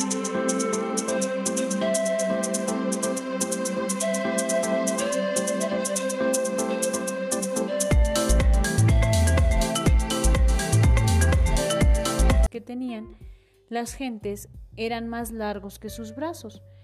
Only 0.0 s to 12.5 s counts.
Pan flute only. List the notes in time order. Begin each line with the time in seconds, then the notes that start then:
0.11 A4
1.08 C5
1.57 C5
1.81 E5
4.01 E5
4.99 D5
5.61 E5
5.69 D5
5.78 C5
5.88 D5
5.97 C5
6.69 C5
7.67 D5
8.89 E5
9.87 C5
10.11 C5
11.51 E5
11.57 D5
12.23 G5
12.30 E5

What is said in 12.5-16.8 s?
que tenían, las gentes eran más largos que sus brazos,